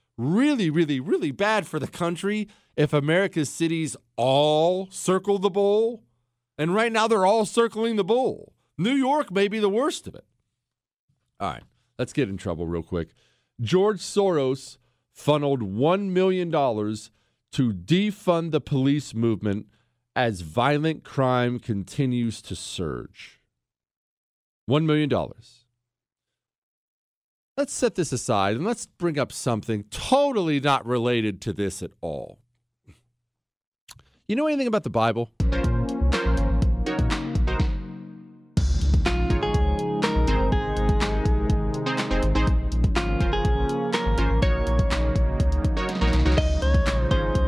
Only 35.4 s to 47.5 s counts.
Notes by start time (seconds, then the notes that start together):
Already playing: F3 A#3 C#4
35.40 A#1, kick, closed hi-hat
35.52 C#4 F4 A#4 C5
35.64 A#2, kick, closed hi-hat
35.89 closed hi-hat
36.01 C2
36.13 C#4 F4 A#4 C5, snare, clap, closed hi-hat
36.25 A#1
36.37 G#1, closed hi-hat
36.50 A1
36.62 A#1 C#3 F#3 A#3 D#4, kick, closed hi-hat
36.86 D#4 F#4 A#4 C#5, closed hi-hat
36.99 A#2, kick, closed hi-hat
37.11 snare, clap, closed hi-hat
37.35 A#1, kick, closed hi-hat
37.47 D#4 F#4 A#4 C5
37.59 kick, snare
38.57 C#2 C#3 F3 G#3 D#4, kick, closed hi-hat, crash, impact
38.81 C#2, closed hi-hat
38.94 kick, closed hi-hat
39.06 A#1 F4, snare, clap, closed hi-hat
39.30 G#1 D#4 F4 G#4 C#5, kick, closed hi-hat
39.43 G#4
39.54 C#2, kick, closed hi-hat
39.79 closed hi-hat
40.03 A#4, snare, clap, closed hi-hat
40.16 A#1
40.28 G#1 C3 D#3 C4 D#4 G#4 C5, closed hi-hat
40.40 G1
40.52 G#1 G#4, kick, closed hi-hat
40.76 G#1, closed hi-hat
40.89 kick, closed hi-hat
41.01 G#1, snare, clap, closed hi-hat
41.25 A#1, kick, closed hi-hat
41.50 G#1, kick, closed hi-hat
41.74 closed hi-hat
41.86 C4 D#4 G#4 C5
41.98 snare, clap, closed hi-hat
42.11 F1 C4 D#4 G#4 C5
42.23 G#1, closed hi-hat
42.35 A1 C4 D#4 G#4 C5
42.47 A#1 C#3 F3 A#3 C#4, kick, closed hi-hat
42.72 A#1, closed hi-hat
42.84 kick, closed hi-hat
42.96 G#1 F4, snare, clap, closed hi-hat
43.20 F1 C#4 F4 A#4 C5, kick, closed hi-hat
43.33 G#4
43.45 A#1, kick, closed hi-hat
43.69 closed hi-hat
43.93 A#4, snare, clap, closed hi-hat
44.06 G#1
44.18 G#1 C#4 F4 A#4 C5, closed hi-hat
44.30 A1
44.42 A#1 C#3 F#3 D#4 F#4 A#4 C#5, kick, closed hi-hat
44.67 A#1, closed hi-hat
44.79 kick, closed hi-hat
44.91 A#1, snare, clap, closed hi-hat
45.16 A#1, kick, closed hi-hat
45.40 C#2, kick, closed hi-hat
45.52 closed hi-hat
45.64 kick, closed hi-hat
45.76 D#4 F#4 A#4 C#5
45.89 snare, closed hi-hat
45.95 snare
46.01 A#1 D#4 F#4 A#4 C#5, snare
46.07 snare
46.13 B1, snare, closed hi-hat
46.19 snare
46.25 C2 D#4 F#4 A#4 C#5, snare
46.32 snare
46.37 C#2 C#3 F3 G#3 D#4 D#5, kick, crash
46.62 C#2 C#5, closed hi-hat
46.74 kick, closed hi-hat
46.86 A#1, snare, clap, closed hi-hat
46.99 C5
47.11 G#1 C#4 D#4 F4 G#4 C5, kick, closed hi-hat
47.35 C#2, kick, closed hi-hat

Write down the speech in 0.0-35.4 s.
Really, really, really bad for the country if America's cities all circle the bowl. And right now they're all circling the bowl. New York may be the worst of it. All right, let's get in trouble real quick. George Soros funneled $1 million to defund the police movement as violent crime continues to surge. $1 million. Let's set this aside and let's bring up something totally not related to this at all. You know anything about the Bible?